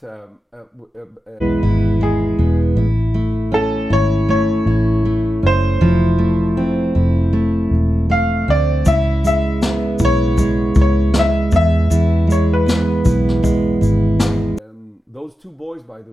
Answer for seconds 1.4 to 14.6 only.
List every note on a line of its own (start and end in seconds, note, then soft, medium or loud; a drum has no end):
1.40 1.59 B1 medium
1.40 2.77 E2 medium
1.40 2.00 G#3 medium
1.40 2.37 B3 medium
1.40 1.62 E4 medium
1.40 1.97 B4 medium
1.63 2.35 G#1 medium
1.63 2.76 E4 medium
2.01 2.85 G#3 medium
2.01 2.57 G#4 medium
2.39 2.74 E1 medium
2.39 2.85 B3 soft
2.76 3.86 A1 medium
2.76 3.90 E4 medium
3.14 4.28 A3 medium
3.52 5.41 C#4 medium
3.52 3.93 A4 medium
3.90 4.63 G#1 medium
3.90 4.67 E4 medium
3.90 4.29 C#5 medium
4.28 5.05 A3 medium
4.28 5.47 C#5 medium
4.66 5.39 A1 medium
4.66 5.81 E4 medium
5.05 6.18 A3 medium
5.43 5.78 F#1 medium
5.43 5.90 C#4 soft
5.43 7.69 C5 medium
5.81 6.92 F1 medium
5.81 8.86 F3 medium
5.81 6.95 E4 medium
6.18 7.32 A3 medium
6.57 8.47 C4 medium
6.95 7.68 F1 medium
6.95 8.86 E4 medium
7.33 8.08 A3 medium
7.71 8.44 E1 medium
8.10 8.94 A3 medium
8.10 8.50 F5 medium
8.48 8.83 D2 medium
8.48 8.95 C4 medium
8.48 8.88 D5 medium
8.86 9.96 C#2 medium
8.86 11.61 C#3 medium
8.86 10.00 E4 medium
8.86 9.22 E5 medium
8.86 kick medium
8.86 shaker medium
9.24 10.38 G#3 medium
9.24 10.04 E5 medium
9.24 shaker soft
9.62 12.66 B3 medium
9.62 snare medium
9.62 shaker medium
9.99 10.73 B1 medium
9.99 10.76 E4 medium
9.99 kick medium
9.99 shaker soft
10.05 10.80 C#5 medium
10.38 11.13 G#3 soft
10.38 kick medium
10.38 shaker medium
10.75 11.49 C#2 medium
10.75 11.90 E4 medium
10.75 kick medium
10.75 shaker soft
10.81 11.18 C#5 medium
11.14 12.27 G#3 soft
11.14 snare loud
11.14 shaker medium
11.19 11.54 E5 medium
11.51 11.88 E2 medium
11.51 11.89 E2 medium
11.51 kick medium
11.51 shaker soft
11.56 12.33 E5 medium
11.90 14.59 E2 medium
11.90 13.02 E2 medium
11.90 13.04 E4 medium
11.90 shaker medium
12.27 13.41 G#3 medium
12.27 shaker soft
12.32 12.52 C#5 medium
12.53 13.24 B4 medium
12.66 14.56 B3 medium
12.66 snare loud
12.66 shaker medium
13.05 13.78 B1 medium
13.05 13.81 E4 medium
13.05 kick medium
13.05 shaker soft
13.28 snare soft
13.43 14.19 G#3 medium
13.43 kick medium
13.43 shaker medium
13.81 14.54 G#1 medium
13.81 14.59 E4 medium
13.81 shaker soft
14.20 14.59 G#3 medium
14.20 snare loud
14.20 shaker medium